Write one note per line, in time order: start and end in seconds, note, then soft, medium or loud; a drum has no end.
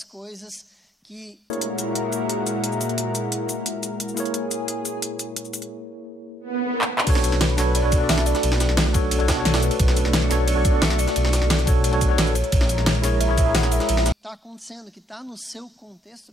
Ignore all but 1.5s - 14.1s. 1.50 5.67 A#2 medium
1.50 5.67 G#3 medium
1.50 4.13 A#3 medium
1.50 4.15 E4 medium
1.50 5.67 E4 medium
1.50 5.67 F#4 medium
1.50 4.15 G#4 medium
1.50 4.14 A#4 medium
1.50 4.16 A#4 medium
1.50 4.17 C#5 medium
1.50 closed hi-hat soft
1.61 closed hi-hat medium
1.78 closed hi-hat medium
1.78 shaker medium
1.95 closed hi-hat medium
2.13 open hi-hat medium
2.13 shaker medium
2.30 closed hi-hat medium
2.47 closed hi-hat medium
2.47 shaker medium
2.64 closed hi-hat medium
2.72 shaker soft
2.81 open hi-hat medium
2.81 shaker medium
2.89 closed hi-hat soft
2.98 closed hi-hat medium
3.15 closed hi-hat medium
3.15 shaker medium
3.32 closed hi-hat medium
3.49 open hi-hat medium
3.49 shaker medium
3.66 closed hi-hat medium
3.83 closed hi-hat medium
3.83 shaker medium
4.00 closed hi-hat medium
4.08 shaker soft
4.14 6.86 A#3 medium
4.14 6.87 E4 medium
4.14 5.69 G#4 medium
4.14 6.88 G#4 medium
4.14 open hi-hat medium
4.14 shaker medium
4.19 6.89 A#4 medium
4.19 6.89 C#5 medium
4.25 closed hi-hat soft
4.34 closed hi-hat medium
4.51 closed hi-hat medium
4.51 shaker medium
4.68 closed hi-hat medium
4.85 open hi-hat medium
4.85 shaker medium
5.02 closed hi-hat medium
5.19 closed hi-hat medium
5.19 shaker medium
5.36 closed hi-hat medium
5.45 shaker soft
5.53 open hi-hat medium
5.53 shaker medium
5.62 closed hi-hat soft
6.39 swell medium
6.73 6.80 A#4 medium
6.81 clap medium
6.90 7.71 B4 medium
6.98 clap medium
7.04 7.31 B1 loud
7.04 12.31 A3 medium
7.04 7.53 D4 loud
7.04 12.31 D4 medium
7.04 7.54 F#4 medium
7.04 7.55 A4 medium
7.04 9.77 B4 loud
7.04 kick loud
7.04 closed hi-hat loud
7.04 ride medium
7.04 crash loud
7.10 7.56 C#5 loud
7.15 snare soft
7.24 closed hi-hat medium
7.24 ride medium
7.24 shaker medium
7.32 7.57 B1 loud
7.32 snare soft
7.41 snare loud
7.41 closed hi-hat loud
7.41 ride medium
7.50 ride soft
7.57 7.82 B1 loud
7.57 7.81 D4 medium
7.57 7.81 F#4 medium
7.57 7.82 A4 medium
7.57 7.82 C#5 loud
7.57 snare soft
7.57 open hi-hat medium
7.57 ride medium
7.57 shaker medium
7.75 8.11 D5 loud
7.75 closed hi-hat medium
7.75 ride loud
7.82 8.08 B1 medium
7.82 7.97 D4 medium
7.82 7.99 F#4 medium
7.82 7.99 A4 medium
7.82 7.99 C#5 medium
7.92 kick loud
7.92 closed hi-hat medium
7.92 ride medium
7.92 shaker medium
7.98 8.91 D4 medium
7.98 8.92 F#4 medium
7.98 8.93 A4 medium
8.04 8.94 D5 medium
8.09 8.33 B1 medium
8.09 8.28 E5 loud
8.09 snare loud
8.09 closed hi-hat medium
8.09 open hi-hat medium
8.18 snare medium
8.18 shaker soft
8.26 8.94 D5 loud
8.26 open hi-hat medium
8.26 ride medium
8.26 shaker medium
8.35 snare soft
8.35 closed hi-hat soft
8.43 8.68 B1 loud
8.43 closed hi-hat medium
8.43 ride medium
8.52 snare soft
8.60 snare medium
8.60 closed hi-hat medium
8.60 ride medium
8.60 shaker medium
8.69 8.93 B1 loud
8.69 snare soft
8.77 snare loud
8.77 closed hi-hat loud
8.77 ride medium
8.86 snare soft
8.93 9.19 B1 loud
8.93 9.17 D4 medium
8.93 9.18 F#4 medium
8.93 9.18 A4 medium
8.93 9.19 C#5 loud
8.93 kick loud
8.93 open hi-hat medium
8.93 ride medium
8.93 shaker medium
9.11 closed hi-hat medium
9.11 ride medium
9.19 9.44 B1 medium
9.19 9.33 D4 medium
9.19 9.35 F#4 medium
9.19 9.35 A4 medium
9.19 9.36 C#5 medium
9.19 ride soft
9.28 kick medium
9.28 snare loud
9.28 closed hi-hat medium
9.28 ride medium
9.28 shaker medium
9.34 10.27 D4 medium
9.34 10.28 F#4 medium
9.34 10.29 A4 medium
9.40 10.30 C#5 medium
9.45 9.70 B1 loud
9.45 9.64 A4 medium
9.45 snare loud
9.45 closed hi-hat loud
9.45 ride medium
9.54 snare loud
9.54 ride medium
9.54 shaker soft
9.62 10.47 B4 loud
9.62 open hi-hat medium
9.62 shaker medium
9.71 closed hi-hat soft
9.71 ride medium
9.79 10.04 B1 loud
9.79 12.33 C#6 loud
9.79 kick loud
9.79 closed hi-hat medium
9.79 ride medium
9.88 snare soft
9.97 closed hi-hat medium
9.97 ride medium
9.97 shaker medium
10.05 10.29 B1 medium
10.05 snare soft
10.13 snare loud
10.13 closed hi-hat medium
10.13 ride medium
10.22 ride soft
10.29 10.55 B1 loud
10.29 10.54 D4 medium
10.29 10.54 F#4 medium
10.29 10.54 A4 medium
10.29 10.55 C#5 loud
10.29 snare soft
10.29 open hi-hat medium
10.29 ride medium
10.29 shaker medium
10.48 10.83 D5 loud
10.48 closed hi-hat medium
10.48 ride medium
10.55 10.81 B1 medium
10.55 10.69 D4 medium
10.55 10.71 F#4 medium
10.55 10.72 A4 medium
10.55 10.72 C#5 medium
10.65 kick loud
10.65 closed hi-hat medium
10.65 ride medium
10.65 shaker medium
10.71 11.64 D4 medium
10.71 11.65 F#4 medium
10.71 11.66 A4 medium
10.76 11.67 D5 medium
10.82 11.06 B1 medium
10.82 11.00 E5 loud
10.82 snare loud
10.82 closed hi-hat medium
10.82 open hi-hat medium
10.90 snare medium
10.90 shaker soft
10.99 11.67 D5 loud
10.99 open hi-hat medium
10.99 ride medium
10.99 shaker medium
11.07 snare soft
11.07 closed hi-hat soft
11.16 11.40 B1 loud
11.16 closed hi-hat medium
11.16 ride medium
11.25 snare soft
11.33 snare medium
11.33 closed hi-hat medium
11.33 ride medium
11.33 shaker medium
11.41 11.66 B1 loud
11.41 snare soft
11.50 snare loud
11.50 closed hi-hat medium
11.50 ride medium
11.59 snare soft
11.59 closed hi-hat soft
11.66 11.91 B1 loud
11.66 11.90 D4 medium
11.66 11.90 F#4 medium
11.66 11.91 A4 medium
11.66 11.91 C#5 loud
11.66 kick loud
11.66 open hi-hat medium
11.66 ride medium
11.66 shaker medium
11.84 closed hi-hat medium
11.84 ride medium
11.91 12.17 B1 medium
11.91 12.07 D4 medium
11.91 12.08 F#4 medium
11.91 12.08 A4 medium
11.91 12.08 C#5 medium
11.91 ride soft
12.01 kick medium
12.01 closed hi-hat medium
12.01 ride medium
12.01 shaker medium
12.08 12.34 D4 medium
12.08 12.34 F#4 medium
12.08 12.34 A4 medium
12.08 12.35 C#5 medium
12.18 12.42 A#1 loud
12.18 12.37 B4 medium
12.18 snare loud
12.18 closed hi-hat medium
12.18 ride medium
12.27 shaker soft
12.35 14.12 G#3 medium
12.35 14.12 E4 medium
12.35 14.12 A#4 medium
12.35 13.22 C#5 loud
12.35 open hi-hat medium
12.35 ride medium
12.35 shaker medium
12.44 closed hi-hat soft
12.52 12.77 A#1 loud
12.52 kick loud
12.52 closed hi-hat medium
12.52 ride medium
12.61 snare soft
12.69 closed hi-hat medium
12.69 ride medium
12.69 shaker medium
12.78 13.02 A#1 loud
12.78 snare soft
12.86 snare loud
12.86 closed hi-hat medium
12.86 ride medium
12.95 ride soft
13.02 13.28 A#1 loud
13.02 13.26 E4 medium
13.02 13.27 G#4 medium
13.02 13.27 A#4 medium
13.02 13.28 C#5 loud
13.02 snare soft
13.02 open hi-hat medium
13.02 ride medium
13.02 shaker medium
13.21 13.56 E5 loud
13.21 closed hi-hat medium
13.21 ride medium
13.28 13.53 A#1 medium
13.28 13.42 E4 medium
13.28 13.44 G#4 medium
13.28 13.44 A#4 medium
13.28 13.45 C#5 medium
13.38 kick loud
13.38 closed hi-hat medium
13.38 ride medium
13.38 shaker medium
13.43 14.12 E4 medium
13.43 14.12 G#4 medium
13.43 14.12 A#4 medium
13.49 14.12 C#5 medium
13.55 13.79 A#1 loud
13.55 13.71 F#5 loud
13.55 snare loud
13.55 closed hi-hat medium
13.55 open hi-hat medium
13.63 snare medium
13.63 shaker soft
13.72 14.12 E5 loud
13.72 open hi-hat medium
13.72 ride medium
13.72 shaker medium
13.80 snare soft
13.80 closed hi-hat soft
13.89 14.12 A#1 loud
13.89 closed hi-hat medium
13.89 ride medium
13.97 snare soft
14.06 snare medium
14.06 closed hi-hat medium
14.06 ride medium
14.06 shaker medium